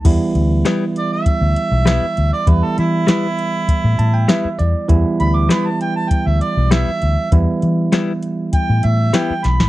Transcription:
<<
  \new Staff \with { instrumentName = "Harmonica" } { \time 4/4 \key e \minor \tempo 4 = 99 r4. d''16 e''2 d''16 | b'16 a'16 e'2. r8 | r8 b''16 d'''16 b''16 a''16 g''16 a''16 g''16 e''16 d''8 e''4 | r2 g''8 e''8 g''8 b''8 | }
  \new Staff \with { instrumentName = "Clean electric guitar" } { \time 4/4 \key e \minor r4 <g b e'>8 r4. <g b e'>8 r8 | r4 <g b e'>8 r4. <g b e'>8 r8 | r4 <g b e'>8 r4. <g b e'>8 r8 | r4 <g b e'>8 r4. <g b e'>8 r8 | }
  \new Staff \with { instrumentName = "Tine electric piano" } { \time 4/4 \key e \minor r1 | r2 r8 a''16 g''16 e''8 d''8 | r1 | r1 | }
  \new Staff \with { instrumentName = "Tine electric piano" } { \time 4/4 \key e \minor <e g b e'>1 | <e g b e'>1 | <e g b e'>1 | <e g b e'>1 | }
  \new Staff \with { instrumentName = "Fingered electric bass" } { \clef bass \time 4/4 \key e \minor e,16 r16 d,8 r4 r16 d,16 r16 b,,8 r16 d,16 r16 | e,16 r16 e8 r4 r16 a,16 a,8 r8 e,16 r16 | e,16 r16 d,8 r4 r16 d,16 r16 b,,8 r16 d,16 r16 | e,16 r16 e8 r4 r16 a,16 a,8 r8 b,,16 a,,16 | }
  \new DrumStaff \with { instrumentName = "Drums" } \drummode { \time 4/4 <cymc hh bd>8 hh8 <hh sn>8 hh8 <hh bd>8 hh8 <hh sn>8 hh8 | <hh bd>8 hh8 <hh sn>8 hh8 <hh bd>8 hh8 <hh sn>8 hh8 | <hh bd>8 hh8 <hh sn>8 hh8 <hh bd>8 hh8 <hh sn>8 hh8 | <hh bd>8 hh8 <hh sn>8 hh8 <hh bd>8 hh8 <hh sn>8 <hh sn>16 sn16 | }
>>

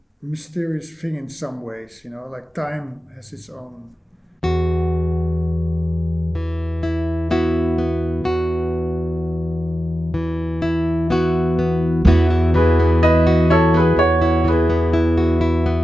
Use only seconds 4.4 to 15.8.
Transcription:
<<
  \new Staff \with { instrumentName = "Upright piano" } { \time 4/4 \key e \major \tempo 4 = 63 r1 | r1 | r8 <gis' b'>8 <b' dis''>8 <a' cis''>16 <gis' b'>16 <fis' cis''>8 <gis' b'>4 r8 | }
  \new Staff \with { instrumentName = "Nylon-string guitar" } { \time 4/4 \key e \major << { fis'2~ fis'8 e'8 <b e' fis'>8 b8 | fis'2~ fis'8 e'8 <b e' fis'>8 b8 | <e b e' fis'>16 e'8 b16 e'16 fis'16 e'16 b8 e'8 b16 e'16 fis'16 e'16 b16 | } \\ { e,2 e2 | e,2 e2 | e,8 e4. e,8 e4. | } >> }
  \new Staff \with { instrumentName = "Upright bass" } { \clef bass \time 4/4 \key e \major r1 | r1 | e,1 | }
>>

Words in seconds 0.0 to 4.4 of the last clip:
mysterious thing in some ways. You know, like time has its own